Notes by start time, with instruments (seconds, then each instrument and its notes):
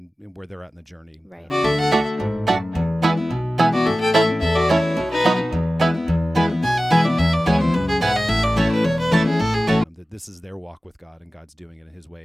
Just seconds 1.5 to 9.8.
Already playing: steel-string acoustic guitar C#3
1.51 fiddle F#4 D5
1.64 upright bass D2, steel-string acoustic guitar D3, fiddle A4 E5
1.78 fiddle A4 F#5
1.91 steel-string acoustic guitar D3 A3 D4 F#4, mandolin A3 F#4 D5 A5, five-string banjo A3 D4 F#4, fiddle A4 E5
2.19 upright bass A1, steel-string acoustic guitar G#2
2.47 steel-string acoustic guitar F#2, mandolin A3 F#4 D5 A5, five-string banjo A3 D4 F#4
2.75 upright bass E2, steel-string acoustic guitar E2
3.02 steel-string acoustic guitar E3 G#3 B3 E4, mandolin B3 E4 B4 G#5, five-string banjo B3 E4
3.17 steel-string acoustic guitar B3 E4
3.30 upright bass B1, steel-string acoustic guitar B2
3.58 steel-string acoustic guitar E3 G#3 B3 E4, mandolin B3 E4 B4 G#5, five-string banjo B3 E4
3.72 steel-string acoustic guitar B3 E4, fiddle F#4 D5
3.86 upright bass A1, steel-string acoustic guitar A2, fiddle A4 E5
4.00 fiddle A4 G5
4.14 steel-string acoustic guitar E3 A3 C#4 E4, mandolin A3 E4 C#5 A5, five-string banjo A3 C#4 E4, fiddle A4 E5
4.28 steel-string acoustic guitar C#4 E4
4.41 upright bass E2, steel-string acoustic guitar E2, fiddle A4 E5
4.55 fiddle F#4 D5
4.69 steel-string acoustic guitar E3 A3 C#4 E4, mandolin A3 E4 C#5 A5, five-string banjo A3 C#4 E4, fiddle E4 C#5
4.97 upright bass B1, steel-string acoustic guitar B2
5.11 fiddle D#4 B4
5.24 steel-string acoustic guitar F#3 B3 D#4 F#4, mandolin B3 F#4 D#5 B5, five-string banjo B3 D#4 F#4
5.39 steel-string acoustic guitar D#4 F#4
5.52 upright bass E2, steel-string acoustic guitar E2
5.80 steel-string acoustic guitar E3 G#3 B3 E4, mandolin B3 E4 B4 G#5, five-string banjo B3 E4
5.94 steel-string acoustic guitar B3 E4
6.08 upright bass E2, steel-string acoustic guitar E2
6.35 steel-string acoustic guitar E3 G#3 B3 E4, mandolin B3 E4 B4 G#5
6.49 steel-string acoustic guitar B3 E4
6.63 upright bass B1, steel-string acoustic guitar B2, fiddle G#5
6.78 fiddle F#5
6.90 steel-string acoustic guitar E3 G#3 B3 E4, mandolin B3 E4 B4 G#5, fiddle E5
7.05 steel-string acoustic guitar B3 E4, fiddle D5
7.18 upright bass E2, steel-string acoustic guitar E2, fiddle E5
7.33 fiddle D5
7.46 upright bass D2, steel-string acoustic guitar E3 G#3 B3 E4, mandolin B3 E4 B4 G#5, fiddle C#5
7.60 steel-string acoustic guitar B3 E4, fiddle C5
7.74 upright bass C#2, steel-string acoustic guitar F#2, fiddle B4
7.88 fiddle G#4
8.01 upright bass B1, steel-string acoustic guitar G#2, mandolin B3 E4 B4 G#5, fiddle F#5
8.16 fiddle D#5
8.29 upright bass A1, steel-string acoustic guitar A2, fiddle E5
8.43 fiddle D5
8.56 steel-string acoustic guitar E3 A3 C#4 E4, mandolin A3 E4 C#5 A5, fiddle C#5
8.72 fiddle B4
8.84 upright bass E1, steel-string acoustic guitar E2, fiddle C#5
8.99 fiddle B4
9.11 steel-string acoustic guitar E3 A3 C#4 E4, mandolin A3 E4 C#5 A5, fiddle A4
9.26 steel-string acoustic guitar C#4 E4, fiddle G#4
9.39 upright bass A1, steel-string acoustic guitar A2, fiddle A4
9.54 fiddle G#4
9.67 upright bass A1, steel-string acoustic guitar E3 A3 C#4 E4, mandolin A3 E4 C#5 A5, fiddle F#4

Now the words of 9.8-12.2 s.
um, that this is their walk with god and god's doing it in his way